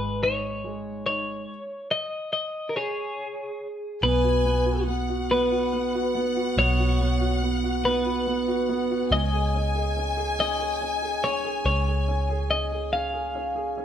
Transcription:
Already playing: G#1 G#3 D#4 B4
0.22 D#4 C#5
0.64 G#3
1.06 D#4 C#5
1.91 D#5
2.33 D#5
2.69 A#4
2.76 G#4 C#5
4.02 B1 B3 B4 G#5
4.24 F#4
4.45 B3
4.66 F#4
4.87 B3 F#5
5.09 F#4
5.31 B3 B4
5.52 F#4
5.73 B3
5.95 F#4
6.15 B3
6.37 F#4
6.57 B1 B3 C#5
6.79 F#4
7.00 B3
7.21 F#4
7.43 B3
7.64 F#4
7.84 B3 B4
8.06 F#4
8.27 B3
8.48 F#4
8.69 B3
8.91 F#4
9.11 C#2 C#4 D#5 G#5
9.33 G#4
9.55 C#4
9.75 G#4
9.97 C#4
10.17 G#4
10.39 C#4 D#5
10.60 G#4
10.82 C#4
11.02 G#4
11.23 C#4 C#5
11.45 G#4
11.65 C#2 C#4 C#5
11.88 G#4
12.08 C#4
12.30 G#4
12.51 C#4 D#5
12.72 G#4
12.92 C#4 F5
13.14 G#4
13.35 C#4
13.55 G#4
13.77 C#4

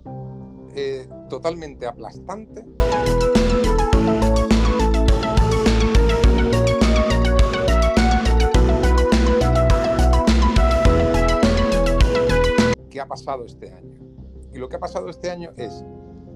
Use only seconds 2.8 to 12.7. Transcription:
Already playing: B3 E4 G#4 B4 E5
2.92 G#5
3.06 E1 B5, closed hi-hat
3.21 E6, closed hi-hat
3.35 E1 E7, snare, closed hi-hat
3.50 E6
3.64 E1 A4 B5, closed hi-hat
3.78 G#5, closed hi-hat
3.93 A1 A3 C#4 E4 A4 C#5, kick, closed hi-hat
4.07 E5
4.22 A1 C#5 A5, closed hi-hat
4.36 C#6, closed hi-hat
4.51 A1 B4 C#7, snare, closed hi-hat
4.65 C#6
4.79 A1 A4 A5, closed hi-hat
4.94 E5, closed hi-hat
5.08 C#5, kick, closed hi-hat
5.23 E5
5.37 A1 A5, kick, closed hi-hat
5.51 C#6, closed hi-hat
5.66 A1 C#7, snare, closed hi-hat
5.80 C#6
5.95 A1 A#4 A5, kick, closed hi-hat
6.09 E5, closed hi-hat
6.24 A#1 A#3 C#4 F#4 A#4 C#5, kick, closed hi-hat
6.38 F#5
6.52 A#1 C#5 A#5, closed hi-hat
6.67 C#6, closed hi-hat
6.81 A#1 D#5 C#7, snare, closed hi-hat
6.96 C#6
7.10 A#1 C#5 A#5, closed hi-hat
7.25 F#5, closed hi-hat
7.39 C#5, kick, closed hi-hat
7.53 F#5
7.68 A#1 E5 A#5, closed hi-hat
7.82 C#6, closed hi-hat
7.97 A#1 F#5 C#7, snare, closed hi-hat
8.11 C#6
8.25 A#1 A4 A#5, closed hi-hat
8.40 F#5, closed hi-hat
8.54 B1 B3 E4 F#4 B4, kick, closed hi-hat
8.69 E5
8.83 B1 B4 F#5, closed hi-hat
8.98 B5, closed hi-hat
9.12 B1 B4 B6, snare, closed hi-hat
9.27 B5
9.41 B1 E5 F#5, closed hi-hat
9.55 E5, closed hi-hat
9.70 B4, kick, closed hi-hat
9.84 E5
9.99 B1 F#5, closed hi-hat
10.13 B5, closed hi-hat
10.27 B1 B6, snare, closed hi-hat
10.42 B5
10.56 B1 E5 F#5, kick, closed hi-hat
10.71 E5, closed hi-hat
10.85 E1 B3 E4 G#4 B4, kick, closed hi-hat
11.00 E5
11.14 E1 E5 G#5, closed hi-hat
11.28 B5, closed hi-hat
11.43 E1 C#5 B6, snare, closed hi-hat
11.57 B5
11.72 E1 G#5, closed hi-hat
11.86 E5, closed hi-hat
12.00 B4, kick, closed hi-hat
12.15 E5
12.29 E1 B4 G#5, closed hi-hat
12.44 B5, closed hi-hat
12.58 E1 B6, snare, closed hi-hat

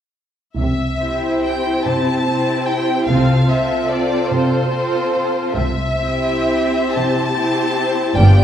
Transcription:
0.57 C2 C3 E5
1.01 C4 E4 G4 C5
1.43 G5
1.84 C3 A5
2.26 C4 E4 G4 C5
2.67 G5
3.08 C2 C3 C4 F4 A4 C5 F5
3.50 C4 F4 A4 C5 E5
3.90 D5
4.30 C3 C5
4.71 C4 F4 A4 C5
5.55 C2 C3 E5
5.99 C4 E4 G4 C5
6.93 C3 A5
7.35 C4 E4 G4 C5
8.16 G1 G2 B3 F4 G4 D5 G5

